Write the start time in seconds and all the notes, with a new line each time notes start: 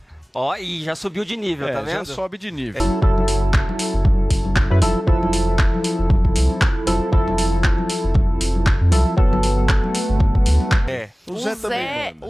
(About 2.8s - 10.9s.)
Already playing: F#3 C#4 E4 A4 E5 F#5
3.02 F#1 F#3 E4 A4, kick
3.18 high conga
3.28 open hi-hat
3.54 kick, clap
3.69 high conga
3.79 open hi-hat
3.94 F#1
4.05 kick, high conga
4.31 F#1, kick, open hi-hat
4.45 high conga
4.56 kick, clap
4.71 F#2 F#3 E4 B4
4.81 F1 F3 C4 E4 A4, open hi-hat, high conga
5.07 F1 F3 E4 A4, kick
5.23 high conga
5.33 open hi-hat
5.59 kick, clap
5.74 high conga
5.84 open hi-hat
5.99 F1
6.10 kick, high conga
6.25 kick
6.36 C2, open hi-hat
6.50 high conga
6.61 kick, clap
6.87 F1 F3 E4 A4, open hi-hat, high conga
7.12 F1 F3 E4 A4, kick
7.28 high conga
7.38 open hi-hat
7.64 kick, clap
7.78 high conga
7.90 open hi-hat
8.04 F1
8.14 kick, high conga
8.41 F1, open hi-hat
8.55 high conga
8.66 kick, clap
8.81 F2
8.92 C2 F3 E4 A4, open hi-hat, high conga
9.17 G1 F#3 A3 B3 A4 B4 F#5, kick
9.33 high conga
9.43 open hi-hat
9.69 kick, clap
9.84 high conga
9.95 open hi-hat
10.09 G1
10.20 kick, high conga
10.35 kick
10.46 D2, open hi-hat
10.60 high conga
10.72 kick, clap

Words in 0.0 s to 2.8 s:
Ó, e já subiu de nível, É, tá já vendo? sobe de nível.